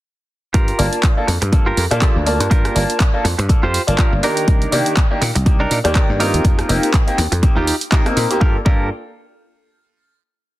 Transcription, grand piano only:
0.78 1.14 A#3 medium
0.78 1.14 D4 medium
0.78 1.14 F4 medium
0.78 1.14 A5 medium
1.17 1.26 A#3 medium
1.17 1.26 D4 medium
1.17 1.27 F4 medium
1.17 1.27 A4 medium
1.53 1.64 A#3 medium
1.53 1.64 D4 medium
1.53 1.65 F4 medium
1.53 1.65 A4 medium
1.91 2.24 A#3 medium
1.91 2.24 D4 medium
1.91 2.24 F4 medium
1.91 2.24 A5 loud
2.26 2.73 A#3 medium
2.26 2.73 D4 medium
2.26 2.73 F4 medium
2.26 2.73 A5 loud
2.75 3.11 A#3 medium
2.75 3.11 D4 medium
2.75 3.11 F4 medium
2.75 3.11 A5 medium
3.14 3.23 A#3 medium
3.14 3.23 D4 medium
3.14 3.23 F4 medium
3.14 3.23 A4 medium
3.49 3.61 A#3 medium
3.49 3.61 D4 medium
3.49 3.61 F4 medium
3.49 3.61 A4 medium
3.87 4.20 A#3 medium
3.87 4.21 D4 medium
3.87 4.21 F4 medium
3.87 4.21 A5 loud
4.23 4.70 D#3 medium
4.23 4.70 A#3 medium
4.23 4.70 G4 loud
4.23 4.70 D5 medium
4.72 5.07 D#3 medium
4.72 5.07 A#3 medium
4.72 5.08 G4 loud
4.72 5.07 D5 medium
5.10 5.20 A#3 medium
5.10 5.20 D4 medium
5.10 5.20 D#4 medium
5.10 5.20 G4 medium
5.46 5.58 A#3 medium
5.46 5.58 D4 medium
5.46 5.58 D#4 medium
5.46 5.58 G4 loud
5.84 6.17 D#3 medium
5.84 6.17 A#3 medium
5.84 6.17 G4 loud
5.84 6.17 D5 medium
6.20 6.66 A#3 medium
6.20 6.67 C4 medium
6.20 6.67 D#4 medium
6.20 6.67 G4 loud
6.69 7.04 A#3 medium
6.69 7.04 C4 medium
6.69 7.04 D#4 medium
6.69 7.04 G4 medium
7.07 7.16 A#3 medium
7.07 7.17 C4 medium
7.07 7.17 D#4 medium
7.07 7.17 G4 loud
7.43 7.55 A#3 medium
7.43 7.55 C4 medium
7.43 7.55 D#4 medium
7.43 7.55 G4 loud
7.92 8.03 A#3 medium
7.92 8.03 C4 medium
7.92 8.03 D#4 medium
7.92 8.03 G4 loud
8.06 8.27 A#3 medium
8.06 8.27 C4 medium
8.06 8.27 D#4 medium
8.06 8.27 A#4 loud
8.30 8.39 A#3 medium
8.30 8.40 C4 medium
8.30 8.40 D#4 medium
8.30 8.40 G4 loud
8.40 8.56 A#3 medium
8.40 8.56 D4 medium
8.65 8.84 A#3 medium
8.65 8.85 D4 medium
8.65 8.85 F4 medium
8.65 8.85 A4 medium

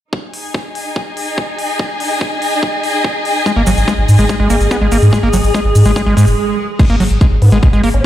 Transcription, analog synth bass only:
3.56 3.64 G#1 medium
3.67 3.74 G#1 loud
3.77 3.84 G#1 medium
3.98 4.05 G#1 medium
4.09 4.16 G#2 medium
4.19 4.26 G#1 medium
4.40 4.47 G#1 medium
4.50 4.57 G#1 loud
4.61 4.68 G#1 medium
4.81 4.89 G#1 medium
4.92 4.99 G#1 medium
5.02 5.09 G#2 medium
5.23 5.30 G#1 medium
5.34 5.41 G#1 loud
5.44 5.51 G#1 medium
5.65 5.72 G#1 medium
5.75 5.82 G#2 medium
5.86 5.93 G#1 medium
6.06 6.14 G#1 medium
6.17 6.24 G#2 loud
6.27 6.34 F#1 medium
6.90 6.97 G#1 medium
7.00 7.07 G#1 loud
7.11 7.18 G#1 medium
7.31 7.39 G#1 medium
7.42 7.49 G#2 loud
7.52 7.59 G#1 medium
7.73 7.80 G#1 medium
7.84 7.91 G#1 loud
7.94 8.01 G#1 medium

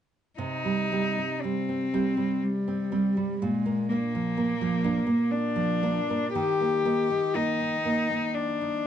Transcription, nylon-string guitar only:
0.38 3.38 C3 soft
0.65 0.91 G3 soft
0.92 1.16 G3 soft
0.92 1.16 C4 soft
1.18 1.59 C4 soft
1.44 1.85 G3 soft
1.69 1.93 C4 soft
1.94 2.16 G3 soft
1.94 2.17 C4 soft
2.17 2.91 G3 soft
2.68 2.91 C4 soft
2.92 3.15 G3 soft
2.92 3.15 C4 soft
3.17 3.42 G3 soft
3.42 6.32 A#2 soft
3.66 3.89 A#3 soft
3.90 4.12 A#3 soft
3.90 4.13 D4 soft
4.15 4.53 F3 soft
4.37 4.75 A#3 soft
4.61 4.99 F3 soft
4.84 5.05 A#3 soft
4.84 5.06 D4 soft
5.07 5.81 A#3 soft
5.56 5.99 F3 soft
5.83 6.07 A#3 soft
5.83 6.07 D4 soft
6.10 6.36 A#3 soft
6.35 8.86 D#3 soft
6.60 6.84 A#3 soft
6.85 7.08 A#3 soft
6.85 7.09 D#4 soft
7.10 7.50 D#4 soft
7.35 7.75 A#3 soft
7.60 7.84 D#4 soft
7.85 8.08 A#3 soft
7.85 8.08 D#4 soft
8.10 8.86 A#3 soft
8.61 8.86 D#4 soft

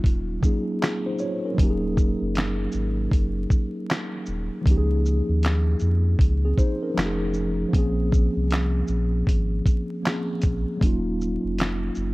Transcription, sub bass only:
0.04 0.38 D#1 medium
1.59 2.14 D#1 loud
2.22 2.68 F#1 medium
2.74 3.08 G#1 medium
3.12 3.46 F#1 medium
4.28 4.50 D#1 medium
4.66 5.22 C#2 loud
5.29 5.75 D#2 medium
5.82 6.15 F2 medium
6.19 6.53 C#2 loud
6.97 7.65 F1 loud
7.74 8.29 A#1 medium
8.37 8.83 C2 medium
8.89 9.23 A#1 loud
9.27 9.61 G#1 loud
10.44 10.65 A#1 medium
10.81 11.37 D#1 loud
11.44 11.90 F1 medium
11.97 12.13 F#1 medium

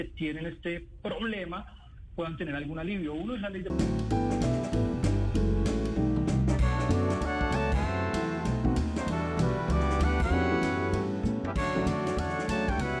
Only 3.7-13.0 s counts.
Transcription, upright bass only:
3.79 4.09 A1 loud
4.10 4.40 G1 loud
4.40 4.59 B1 loud
4.60 muted upright bass stroke soft
4.72 4.81 A1 medium
4.81 4.92 G1 medium
4.93 5.02 E1 medium
5.03 5.33 G1 loud
5.34 5.64 F#1 loud
5.65 5.95 A1 loud
5.96 6.26 B1 loud
6.27 6.58 C2 loud
6.59 6.88 B1 loud
6.89 7.19 F#2 loud
7.20 7.50 D2 medium
7.51 7.81 C#2 loud
7.82 8.13 F#2 medium
8.13 8.44 E2 loud
8.45 8.75 B1 medium
8.76 9.06 D#2 loud
9.06 9.37 E2 medium
9.37 9.56 B1 loud
9.58 muted upright bass stroke soft
9.68 9.99 C#2 loud
10.00 10.29 D2 loud
10.30 10.61 E2 loud
10.61 10.92 F#2 loud
10.92 11.23 G2 medium
11.23 11.42 A2 loud
11.43 muted upright bass stroke soft
11.55 11.66 D2 medium
11.65 11.75 C#2 medium
11.76 11.85 A1 medium
11.86 12.16 F2 loud
12.17 12.47 E2 medium
12.48 12.77 D2 loud
12.78 12.97 C#2 medium

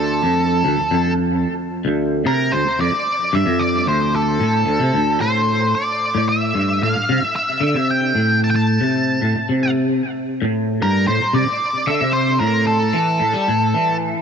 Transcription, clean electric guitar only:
0.00 0.22 D2 loud
0.23 0.63 F2 medium
0.65 0.77 D2 medium
0.78 0.91 D2 medium
0.91 1.44 F2 loud
1.85 2.24 D2 medium
2.25 2.51 C3 medium
2.53 2.65 D2 loud
2.66 2.78 D2 medium
2.79 2.91 F2 medium
2.92 muted clean electric guitar stroke medium
3.33 3.45 G2 loud
3.46 3.85 F2 medium
3.86 4.39 D2 medium
4.40 4.65 A2 medium
4.66 4.79 D2 medium
4.80 4.92 C3 medium
4.94 5.19 D2 loud
5.20 5.73 A2 medium
6.15 6.53 A2 medium
6.54 6.80 G2 medium
6.82 6.93 A2 medium
6.96 7.08 A2 medium
7.09 7.20 C3 medium
7.22 muted clean electric guitar stroke medium
7.60 7.73 D3 loud
7.74 8.13 C3 medium
8.15 8.80 A2 medium
8.81 9.20 C3 medium
9.22 9.33 A2 medium
9.36 9.48 A2 medium
9.49 10.00 C3 medium
10.42 10.80 A2 loud
10.82 11.07 G2 loud
11.08 11.20 A2 loud
11.21 11.33 A2 medium
11.33 11.46 C3 loud
11.47 muted clean electric guitar stroke medium
11.87 12.00 D3 medium
12.01 12.40 C3 medium
12.40 12.93 A2 medium
12.93 13.19 E3 loud
13.20 13.32 A2 medium
13.33 13.46 G3 medium
13.48 13.73 A2 loud
13.74 14.22 E3 medium

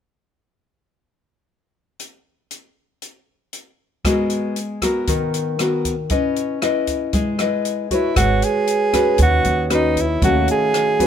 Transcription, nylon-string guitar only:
4.05 5.06 G#3 medium
4.05 4.56 B3 soft
4.05 4.57 F#4 soft
4.05 4.57 A#4 medium
4.83 5.56 B3 medium
4.83 5.56 F#4 medium
4.83 5.56 A#4 medium
5.08 6.08 D#3 medium
5.60 5.94 B3 soft
5.60 5.95 F#4 soft
5.60 5.95 A#4 medium
6.11 7.11 C#4 medium
6.11 6.58 E4 soft
6.11 6.58 B4 soft
6.11 6.58 D#5 medium
6.62 7.35 E4 medium
6.62 7.36 B4 medium
6.62 7.36 D#5 medium
7.14 8.14 G#3 medium
7.40 7.87 E4 medium
7.40 7.87 B4 medium
7.40 7.87 D#5 medium
7.91 8.66 F#4 medium
7.91 8.66 B4 medium
7.91 8.66 C#5 medium
8.16 9.16 G#3 medium
8.93 9.66 C#4 medium
8.93 9.66 F#4 medium
8.93 9.67 B4 medium
9.20 10.20 D#3 medium
9.70 10.04 C#4 medium
9.70 10.04 F#4 medium
9.70 10.04 B4 medium
10.23 11.06 D#3 medium
10.23 10.95 A3 medium
10.23 10.96 C#4 medium
10.23 10.96 F#4 medium
10.99 11.06 C4 medium
10.99 11.06 F#4 medium
10.99 11.06 B4 medium

